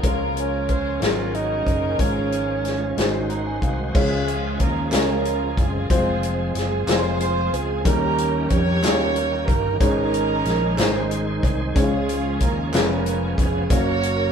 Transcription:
Already playing: F4 A#4
0.02 C#2 C#3 F3 G#3 A#3 C#4 F4 G#4 A#4, kick, closed hi-hat
0.37 C#4, closed hi-hat
0.69 C5, kick, closed hi-hat
1.00 G#1 G#2 F#3 G#3 A#3 C#4 F4 G#4 A4 A#4, snare, closed hi-hat
1.08 A#4
1.34 D#4, closed hi-hat
1.66 F#1, kick, closed hi-hat
1.98 G#1 G#2 F3 G#3 C#4 F4 G#4 C#5, kick, closed hi-hat
2.32 closed hi-hat
2.65 snare, closed hi-hat
2.96 G#1 G#2 D#3 G#3 D#4 F#4 C5, snare, closed hi-hat
3.30 A#5, closed hi-hat
3.46 G#5
3.62 C2 F5, kick, closed hi-hat
3.94 C#2 C#3 F3 G#3 C#4 F4 G#4 C#5, kick, crash
3.99 G#4
4.28 closed hi-hat
4.60 D#2 A#4, kick, closed hi-hat
4.91 C#2 G#3 C#4 F4 A#4, snare, clap, closed hi-hat
4.95 A#4
5.25 closed hi-hat
5.57 F#1 C4 F4 G#4, kick, closed hi-hat
5.89 F1 F3 F#3 G#3 C4 F4 G#4 C5, kick, closed hi-hat
5.96 G#3
6.23 closed hi-hat
6.55 F#1 G#4, snare, closed hi-hat
6.87 F1 G#3 C4 F4 G#4 A#4 C5, snare, clap, closed hi-hat
7.20 closed hi-hat
7.53 C#2 G#4, closed hi-hat
7.85 D#2 D#3 G3 A#3 C#4 D#4 G4 A#4, kick, closed hi-hat
8.18 closed hi-hat
8.50 F2 G4 A#4 C#5, kick, closed hi-hat
8.82 D#2 G3 C#4 D#4 F4, snare, clap, closed hi-hat
9.16 closed hi-hat
9.48 G1 A#4, kick, closed hi-hat
9.80 G#1 G#2 D#3 G#3 C#4 D#4 G#4 A#4 C#5, kick, closed hi-hat
10.14 closed hi-hat
10.45 A#1, snare, closed hi-hat
10.77 G#1 G#2 D#3 G#3 D#4 G#4 C5, snare, clap, closed hi-hat
11.11 closed hi-hat
11.43 C2, kick, closed hi-hat
11.75 C#2 C#3 F3 G#3 C#4 D#4 F4 G#4 C#5, kick, closed hi-hat
11.83 F4
12.09 closed hi-hat
12.40 D#2 A#4, kick, closed hi-hat
12.73 F1 F3 G#3 B3 C#4 F4 G4 A#4, snare, clap, closed hi-hat
12.82 G#4
13.06 closed hi-hat
13.38 F1 G#4, kick, closed hi-hat
13.70 F#1 F#3 A#3 C#4 F#4 A#4 C#5, kick, closed hi-hat
14.03 closed hi-hat

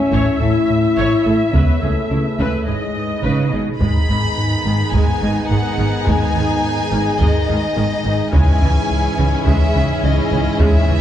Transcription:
Already playing: A3 C#4 E4 A4 C#5 E5
0.12 A1 A2 C#5, taiko
0.40 A1 A2 E4 A4
0.70 A2
0.97 A1 A2 C#5
1.26 A1 A2 A3 A4
1.52 C#2 C#3 B3 G#4 B4, taiko
1.80 C#2 C#3 A3 G#4
2.11 C#2 C#3 E4
2.39 C#2 C#3 B4, taiko
2.67 G#1 G#2 G#3 D#4 G#4 D#5
2.96 G#2
3.24 G#1 G#2 C#3 B4
3.53 G#1 B2 G#3 G#4
3.80 G#1 G#2 D#3 G#3 B3 D#4 G#4 D#5 B5, taiko
4.09 G#1 G#2 D#3
4.38 G#2
4.65 G#1 G#2 D#3
4.93 G#1 G#2 G#3 G#5, taiko
5.22 G#1 G#2 D#3 G#3
5.50 G#1 G#2 D#3 F#5
5.78 G#1 G#2 D#3
6.06 G#1 G#2 G#3 G#5, taiko
6.35 G#1 G#2 D#3
6.64 G#2
6.91 G#1 G#2 D#3
7.19 G#1 G#2 G#3 D#5, taiko
7.48 G#1 G#2 D#3 G#3
7.76 G#1 G#2 D#3
8.04 G#1 G#2 D#3
8.32 C#2 G#2 C#3 E3 G#3 C#4 E4 G#4 G#5, taiko
8.62 C#2 C#3 E3
8.91 C#2
9.18 C#2 C#3 E3
9.46 C#2 C#3 G#3 E5, taiko
9.75 C#2 C#3 E3
10.03 C#2 C#3 D#5
10.31 C#2 C#3 E3
10.59 C#2 C#3 G#3 E5, taiko
10.88 C#2 C#3 E3

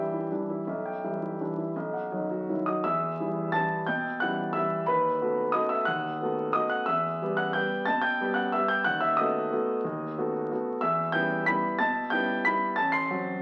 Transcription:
Already playing: G2 E3 G3 E5 G5
0.14 E4
0.31 E3 G3 D4
0.50 E4
0.67 B1 E5
0.85 G5
1.04 E3 G3 E5
1.22 E4
1.41 E3 G3 D4
1.58 E4
1.76 B1 D#5
1.93 F#5
2.12 D#3 F#3 D#5
2.31 F#4
2.49 D#3 F#3 E4
2.66 F#4 D#5 D#6
2.84 E2 E5 E6
3.20 E3 G3 E4
3.52 E3 G3 E4 A5 A6
3.86 B2 G5 G6
4.20 E3 G3 E4 F#5 F#6
4.53 E3 G3 E4 E5 E6
4.86 D#2 B4 B5
5.21 A3 B3 F#4
5.52 A3 B3 F#4 D#5 D#6
5.69 E5 E6
5.85 D#2 F#5 F#6
6.21 A3 B3 F#4
6.53 A3 B3 F#4 D#5 D#6
6.70 F#5 F#6
6.86 E2 E5 E6
7.22 G3 B3 G4
7.37 F#5 F#6
7.53 G3 B3 G4 G5 G6
7.85 B2 A5 A6
8.02 G5 G6
8.21 G3 B3 G4
8.34 F#5 F#6
8.52 G3 B3 G4 E5 E6
8.68 G5 G6
8.84 D#2 F#5 F#6
9.01 E5 E6
9.17 A3 B3 F#4 D#5 D#6
9.52 A3 B3 F#4
9.85 D#2
10.18 A3 B3 F#4
10.51 A3 B3 F#4
10.81 E2 E5 E6
11.12 G3 B3 E4 G5 G6
11.46 G3 B3 E4 B5 B6
11.79 B2 A5 A6
12.10 G3 B3 E4 G5 G6
12.45 G3 B3 E4 B5 B6
12.76 A1 A5 A6
12.92 C6 C7
13.10 F#3 C4 F#4

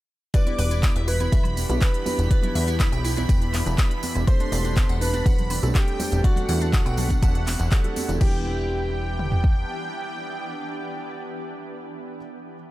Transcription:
0.34 E3 G3 B3 D4 E4 F#4 G4 B4 D5 D6 B6, kick, closed hi-hat, tambourine
0.47 E4, closed hi-hat, high conga
0.58 E1 B4, open hi-hat, tambourine
0.71 E4, closed hi-hat, tambourine
0.83 E4, kick, clap, closed hi-hat, tambourine, high conga, high woodblock
0.96 E1 E5, closed hi-hat
1.08 E4 B4 B5, open hi-hat, tambourine
1.20 E4, closed hi-hat, tambourine, high conga
1.32 E1 E5, kick, closed hi-hat, tambourine
1.43 closed hi-hat, low conga, high woodblock
1.57 open hi-hat, tambourine, high conga
1.69 B1 G3 B3 D4 E4 B4, closed hi-hat, tambourine
1.81 B4 B5, kick, clap, closed hi-hat, tambourine
1.94 closed hi-hat
2.06 G3 B3 D4 E4 B4, open hi-hat, tambourine, high conga
2.19 E1, closed hi-hat, tambourine, high woodblock
2.30 G3 B3 D4 E4 B4 D5 B5, kick, closed hi-hat, tambourine
2.43 E4, closed hi-hat, high conga, low conga
2.55 E2 E5, open hi-hat, tambourine
2.67 E4, closed hi-hat, tambourine
2.80 E4, kick, clap, closed hi-hat, tambourine, high conga, high woodblock
2.92 B1 G5, closed hi-hat
3.05 E4, open hi-hat, tambourine
3.16 E4, closed hi-hat, tambourine, high conga
3.29 E1 G5, kick, closed hi-hat, tambourine
3.42 closed hi-hat
3.53 clap, open hi-hat, tambourine, high conga, high woodblock
3.66 E1, closed hi-hat, tambourine
3.78 G3 B3 D4 E4 B4, kick, clap, closed hi-hat, tambourine
3.91 closed hi-hat
4.03 open hi-hat, tambourine, high conga
4.15 E1, closed hi-hat, tambourine, high woodblock
4.27 G3 A3 C4 D4 A4 C5 C6, kick, closed hi-hat, tambourine
4.40 D4, closed hi-hat, high conga
4.52 E1 D5, open hi-hat, tambourine
4.65 D4, closed hi-hat, tambourine
4.76 D4, kick, clap, closed hi-hat, high conga
4.89 E1 F#5, closed hi-hat, high woodblock
5.01 D4 B4 B5, open hi-hat, tambourine
5.14 D4, closed hi-hat, tambourine, high conga
5.26 E1 F#5, kick, closed hi-hat, tambourine
5.39 closed hi-hat, low conga
5.50 open hi-hat, tambourine, high conga, high woodblock
5.63 B1 G3 A3 C4 D4 A4, closed hi-hat, tambourine
5.75 G4 G5, kick, clap, closed hi-hat
5.88 closed hi-hat
5.99 G3 A3 C4 D4 A4, open hi-hat, tambourine, high conga
6.12 E1, closed hi-hat, tambourine
6.24 G3 A3 C4 E4 F#4 A4 D5 F#5, kick, closed hi-hat, tambourine, high woodblock
6.36 D4, closed hi-hat, high conga, low conga
6.49 E2 F#5, open hi-hat, tambourine
6.61 D4, closed hi-hat, tambourine
6.73 D4, kick, clap, closed hi-hat, tambourine, high conga
6.86 B1 G5, closed hi-hat, high woodblock
6.97 D4, open hi-hat, tambourine, low conga
7.09 D4, kick, closed hi-hat, tambourine, high conga
7.22 E1 A5, kick, closed hi-hat, tambourine
7.35 closed hi-hat
7.47 clap, open hi-hat, tambourine, high conga
7.59 E1, closed hi-hat, tambourine, high woodblock
7.72 G3 A3 C4 D4 A4, kick, clap, closed hi-hat
7.84 G3 A3 C4 D4 A4, closed hi-hat
7.96 open hi-hat, tambourine, high conga
8.09 E1, closed hi-hat, tambourine
8.21 E1 E3 G3 B3 D4 E4 G4 B4 G5, kick, crash
9.19 mid tom
9.32 floor tom
9.44 kick

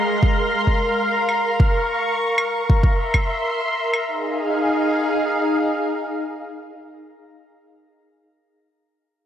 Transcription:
Already playing: G#3 A#4 F5 A#5 C6
0.23 kick
0.67 kick
1.29 claves
1.60 C#6, kick
2.38 claves
2.70 kick
2.83 E5 C6, kick
3.14 kick, claves
3.94 claves
4.07 D#4 G#4 F5

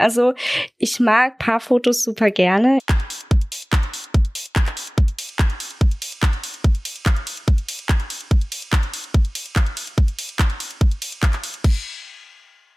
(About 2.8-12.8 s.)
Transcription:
2.89 kick, clap, closed hi-hat
3.00 closed hi-hat
3.10 open hi-hat
3.21 closed hi-hat
3.31 kick, closed hi-hat
3.41 closed hi-hat
3.52 open hi-hat
3.62 closed hi-hat
3.73 kick, clap, closed hi-hat
3.83 closed hi-hat
3.94 open hi-hat
4.04 closed hi-hat
4.14 kick, closed hi-hat
4.25 closed hi-hat
4.35 open hi-hat
4.46 closed hi-hat
4.56 kick, clap, closed hi-hat
4.66 clap, closed hi-hat
4.77 open hi-hat
4.87 closed hi-hat
4.98 kick, closed hi-hat
5.08 closed hi-hat
5.19 open hi-hat, ride
5.29 closed hi-hat
5.39 kick, clap, closed hi-hat
5.50 closed hi-hat
5.60 open hi-hat, ride
5.71 closed hi-hat
5.81 kick, closed hi-hat
5.91 closed hi-hat
6.02 open hi-hat, ride
6.12 closed hi-hat
6.23 kick, clap, closed hi-hat
6.33 closed hi-hat
6.44 open hi-hat, ride
6.54 closed hi-hat
6.64 kick, closed hi-hat
6.75 closed hi-hat
6.85 open hi-hat, ride
6.96 closed hi-hat
7.06 kick, clap, closed hi-hat
7.16 closed hi-hat
7.27 open hi-hat, ride
7.37 closed hi-hat
7.48 kick, closed hi-hat
7.58 closed hi-hat
7.69 open hi-hat, ride
7.79 closed hi-hat
7.89 kick, clap, closed hi-hat
8.00 closed hi-hat
8.10 open hi-hat, ride
8.21 closed hi-hat
8.31 kick, closed hi-hat
8.41 closed hi-hat
8.52 open hi-hat, ride
8.62 closed hi-hat
8.73 kick, clap, closed hi-hat
8.83 closed hi-hat
8.94 open hi-hat, ride
9.04 closed hi-hat
9.14 kick, closed hi-hat
9.25 closed hi-hat
9.35 open hi-hat, ride
9.46 closed hi-hat
9.56 kick, clap, closed hi-hat
9.66 closed hi-hat
9.77 open hi-hat, ride
9.87 closed hi-hat
9.98 kick, closed hi-hat
10.08 closed hi-hat
10.19 open hi-hat, ride
10.29 closed hi-hat
10.39 kick, clap, closed hi-hat
10.50 closed hi-hat
10.60 open hi-hat, ride
10.71 closed hi-hat
10.81 kick, closed hi-hat
10.91 closed hi-hat
11.02 open hi-hat, ride
11.12 closed hi-hat
11.23 kick, clap, closed hi-hat
11.33 clap, closed hi-hat
11.44 open hi-hat, ride
11.54 closed hi-hat
11.64 kick, crash

